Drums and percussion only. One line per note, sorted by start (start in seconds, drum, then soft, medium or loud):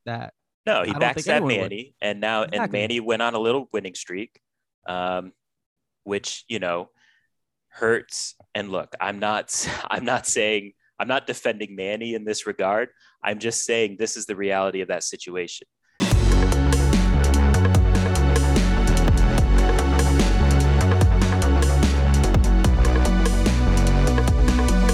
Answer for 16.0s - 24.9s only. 16.02 snare medium
16.11 kick loud
16.11 closed hi-hat medium
16.11 crash loud
16.32 cross-stick medium
16.32 closed hi-hat medium
16.42 cross-stick medium
16.52 closed hi-hat medium
16.73 cross-stick medium
16.73 open hi-hat loud
16.93 snare loud
16.93 closed hi-hat medium
17.24 closed hi-hat medium
17.34 closed hi-hat medium
17.54 closed hi-hat medium
17.65 cross-stick medium
17.75 kick loud
17.75 closed hi-hat medium
17.95 cross-stick medium
17.95 snare medium
17.95 closed hi-hat medium
18.06 cross-stick medium
18.15 closed hi-hat medium
18.36 cross-stick medium
18.36 open hi-hat medium
18.56 snare loud
18.56 closed hi-hat medium
18.87 closed hi-hat medium
18.97 closed hi-hat medium
19.08 kick loud
19.17 closed hi-hat medium
19.38 kick loud
19.38 closed hi-hat medium
19.58 cross-stick soft
19.58 closed hi-hat medium
19.69 cross-stick medium
19.79 closed hi-hat medium
19.99 cross-stick medium
19.99 open hi-hat medium
20.19 snare loud
20.19 closed hi-hat medium
20.51 closed hi-hat medium
20.60 closed hi-hat medium
20.81 closed hi-hat medium
20.92 cross-stick medium
21.01 kick loud
21.01 closed hi-hat medium
21.22 cross-stick medium
21.22 snare medium
21.22 closed hi-hat medium
21.32 cross-stick medium
21.42 closed hi-hat medium
21.62 cross-stick medium
21.62 open hi-hat medium
21.83 snare loud
21.83 closed hi-hat medium
22.14 closed hi-hat medium
22.24 closed hi-hat medium
22.34 kick loud
22.44 closed hi-hat medium
22.64 kick loud
22.64 closed hi-hat medium
22.85 cross-stick medium
22.85 closed hi-hat medium
22.96 cross-stick medium
23.05 closed hi-hat medium
23.26 cross-stick medium
23.26 open hi-hat medium
23.46 snare loud
23.46 closed hi-hat medium
23.77 closed hi-hat medium
23.87 closed hi-hat medium
24.07 closed hi-hat medium
24.18 cross-stick medium
24.28 kick loud
24.28 closed hi-hat medium
24.48 cross-stick medium
24.48 snare medium
24.48 closed hi-hat soft
24.59 cross-stick medium
24.68 closed hi-hat medium
24.89 cross-stick medium
24.89 open hi-hat medium